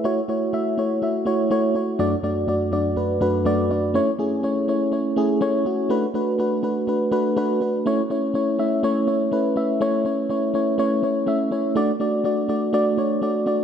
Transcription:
X:1
M:4/4
L:1/8
Q:1/4=123
K:A
V:1 name="FM electric piano"
[A,EFc] [A,EFc] [A,EFe] [A,EFc] [A,EFe] [A,EFc] [A,EFc] [A,EFc] | [F,,A,DFd] [F,,A,DFd] [F,,A,DFd] [F,,A,DFd] [F,,A,DFB] [F,,A,DFB] [F,,A,DFd] [F,,A,DFd] | [A,CEc] [A,CEG] [A,CEc] [A,CEc] [A,CEc] [A,CEG] [A,CEc] [A,CEF] | [A,DFB] [A,DFB] [A,DFB] [A,DFB] [A,DFB] [A,DFB] [A,DFB] [A,DFB] |
[A,CEc] [A,CEc] [A,CEc] [A,CEe] [A,CEc] [A,CEc] [A,CEB] [A,CEe] | [A,CEc] [A,CEc] [A,CEc] [A,CEc] [A,CEc] [A,CEc] [A,CEe] [A,CEc] | [A,DFd] [A,DFd] [A,DFd] [A,DFd] [A,DFd] [A,DFc] [A,DFd] [A,DFd] |]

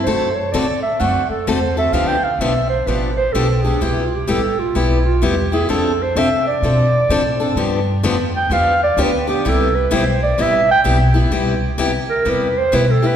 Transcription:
X:1
M:4/4
L:1/8
Q:"Swing" 1/4=128
K:C
V:1 name="Clarinet"
c _d =d e ^f A c e | (3f g f e c B c A _A | (3G F G A F E F G _A | A c e d4- d |
z3 g f d B G | A B c d e g z2 | z3 _B =B c (3B A B |]
V:2 name="Steel-string acoustic guitar"
[D,A,C^FA] z [D,A,CFA] z [D,A,CFA] z [D,A,CFA] [CFA] | [D,F,B,DG] z [D,F,B,DG] z [D,F,B,DG] z [D,F,B,DG] [B,DG] | [C,G,B,EG] z [C,G,B,EG] z [C,G,B,EG] z [C,G,B,EG] [B,EG] | [F,CDA] z [F,CDA] z [F,CDA] z [F,CDA] [CDA] |
[D,F,B,DG] z [D,F,B,DG] z [D,F,B,DG] z [D,F,B,DG] [B,DG] | [C,G,B,EG] z [C,G,B,EG] z [C,G,B,EG] z [C,G,B,EG] [B,EG] | [C,G,B,EG] z [C,G,B,EG] z [C,G,B,EG] z [C,G,B,EG] [B,EG] |]
V:3 name="Upright bass" clef=bass
^F,,2 A,,2 F,, z E,,2 | D,,2 B,,,2 A,,,2 B,,,2 | C,,2 A,,,2 B,,,2 E,,2 | F,,2 C,2 B,,2 A,,2 |
G,,2 F,,2 E,,2 D,,2 | C,,2 B,,,2 A,,,2 B,,,2 | C,,2 D,,2 E,,2 B,,2 |]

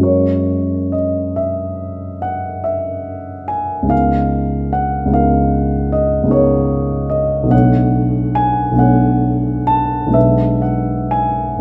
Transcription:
X:1
M:9/8
L:1/8
Q:3/8=47
K:F#mix
V:1 name="Grand piano"
c2 d e2 f e2 g | ^e2 f e2 d c2 d | f2 g f2 =a e f g |]
V:2 name="Grand piano"
[F,,G,CFA]8- [F,,G,CFA] | [C,,G,B,DA]3 [C,,G,B,DA]3 [C,,G,B,DA]3 | [B,,,=A,B,=Dc]3 [B,,,A,B,Dc]3 [B,,,G,B,DB]3 |]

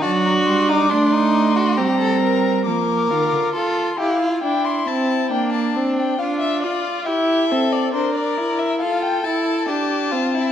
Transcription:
X:1
M:4/4
L:1/16
Q:1/4=69
K:Gm
V:1 name="Violin"
a b c' d' c'4 b4 d'4 | [K:F] c'2 f2 g c' a2 g a2 g f e d2 | e3 d c d2 e f g a2 a4 |]
V:2 name="Violin"
^F3 E D E2 F G A B2 B4 | [K:F] A2 G F E4 D4 F4 | G2 A2 B4 A4 G2 F E |]
V:3 name="Viola"
D8 C4 B,2 F2 | [K:F] F2 E2 D2 C2 B,2 C2 D2 F2 | E2 C2 D2 E2 F2 E2 D2 C2 |]
V:4 name="Cello" clef=bass
^F,2 G,2 A,4 G,4 =F,2 E, D, | [K:F] z16 | z16 |]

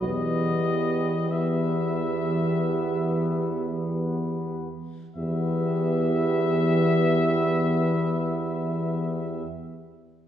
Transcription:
X:1
M:4/4
L:1/8
Q:1/4=47
K:Em
V:1 name="Cornet"
^d2 e4 z2 | e8 |]
V:2 name="French horn section"
G2 G4- G z | G8 |]
V:3 name="Trombone section"
B,2 B,4- B, z | B,8 |]
V:4 name="Euphonium" clef=bass
E,2 E,4- E, z | E,8 |]
V:5 name="Tuba" clef=bass
E,,6- E,, z | E,,8 |]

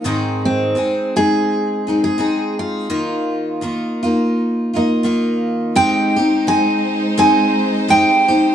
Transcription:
X:1
M:4/4
L:1/16
Q:"Swing" 1/4=84
K:Ab
V:1 name="Steel-string acoustic guitar"
z2 C4 A4- A A3 F2- | F8- F2 e6 | g4 a4 a4 g4 |]
V:2 name="String section"
z16 | z16 | [A,Ec]16 |]
V:3 name="Steel-string acoustic guitar"
[A,,E,A,CEA]4 [A,CEA]2 [A,CEA]4 [A,CEA]2 [A,CEA]4 | [E,B,EF]4 [E,B,EF]2 [B,EF]4 [B,EF]2 [E,B,EF]4 | [A,CEG]2 [CEG]2 [A,CE]4 [A,CE]4 [A,CEG]2 [CEG]2 |]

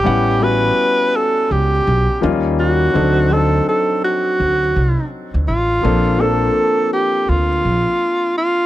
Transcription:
X:1
M:4/4
L:1/16
Q:"Swing 16ths" 1/4=83
K:Dphr
V:1 name="Tenor saxophone"
G2 =B4 A2 G4 z2 _G2- | _G2 A2 A2 ^F6 z2 =F2- | F2 A4 G2 F6 F2 |]
V:2 name="Grand piano"
[G,=B,^C=E^f]2 [G,B,CE^F]6- [G,B,CEF] z3 [=F,G,_B,_D_E=F]4 | [^F,CDEA]2 [F,CDEA]6- [F,CDEA] z6 z | [F,B,CDA]2 [F,B,CDA]6- [F,B,CDA] z6 z |]
V:3 name="Upright bass" clef=bass
A,,,4 z4 ^C,,2 =B,,, z E,,4 | D,,4 z4 D,,2 C,, z2 D,, A,,,2 | B,,,4 z4 D,,2 B,,, z4 z |]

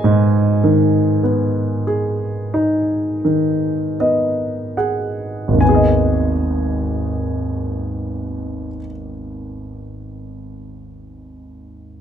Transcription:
X:1
M:4/4
L:1/8
Q:1/4=38
K:G#m
V:1 name="Grand piano"
g6- g z | g8 |]
V:2 name="Grand piano"
[G,,D,B,G] D, B, G D D, [B,d] [Gf] | [G,,,D,,D,B,Gd]8 |]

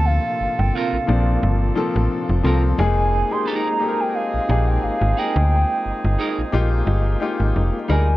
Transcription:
X:1
M:4/4
L:1/16
Q:"Swing 16ths" 1/4=88
K:Fdor
V:1 name="Soft synth lead"
f3 g f6 z6 | a3 c' b3 g f3 g f2 g2- | g6 z8 a2 |]
V:2 name="Clean electric guitar"
z4 [CFB]2 z8 [CFB] z | z4 [EAB]2 z8 [EAB] z | z4 [EAB]2 z8 [EAB] z |]
V:3 name="Horn section"
[DF=A]12- [DFA]2 z2 | [CEA]16- | [CEA]12- [CEA]2 z2 |]
V:4 name="Upright piano"
z6 [F,B,CD]3 z [F,B,C=A]3 z [F,B,CA]2 | [A,B,EA]2 z [B,EGA]2 z [B,EG=AB]3 z [B,EG_A]6 | z6 [B,EFG]3 z [B,EFG]3 z [G,B,EB]2 |]
V:5 name="Tonewheel organ"
F16- | F16- | F16 |]
V:6 name="Tonewheel organ"
[B,,C,B,]16 | [A,B,E]16- | [A,B,E]16 |]
V:7 name="FM bass" clef=bass
D,, z G,,, G,,, z B,,, B,,,2 G,,,2 z =A,,, z F,,, C,,2 | F,,,3 z6 B,,, B,,,2 A,,, A,,, z D,,- | D,, z G,,, G,,, z B,,, B,,,2 G,,,2 z A,,, F,,, z D,,2 |]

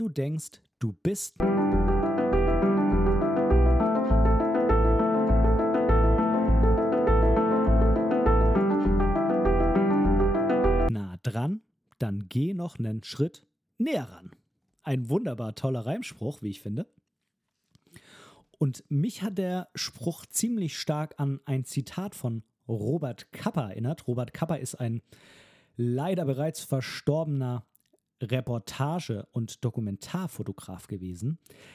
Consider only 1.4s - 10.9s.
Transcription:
X:1
M:4/4
L:1/16
Q:1/4=101
K:Ephr
V:1 name="Felt piano"
G, D G, G E B, G E G, D G, G E B, G E | A, C A, A E B, A E A, C A, A E B, A E | A, C A, A E B, A E A, C A, A E B, A E | G, D G, G E B, G E G, D G, G E B, G E |]
V:2 name="Analog synth bass" clef=bass
z2 E,,,2 z2 E,,,2 z2 E,,,2 z2 B,,,2 | z2 A,,,2 z2 A,,,2 z2 A,,,2 z2 A,,,2 | z2 A,,,2 z2 A,,,2 z2 A,,,2 z2 A,,,2 | z2 E,,,2 z2 E,,,2 z2 E,,,2 z2 E,,,2 |]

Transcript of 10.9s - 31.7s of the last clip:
nah dran, dann geh noch einen Schritt näher ran. Ein wunderbar toller Reimspruch, wie ich finde. Und mich hat der Spruch ziemlich stark an ein Zitat von Robert Kappa erinnert. Robert Kappa ist ein leider bereits verstorbener Reportage- und Dokumentarfotograf gewesen.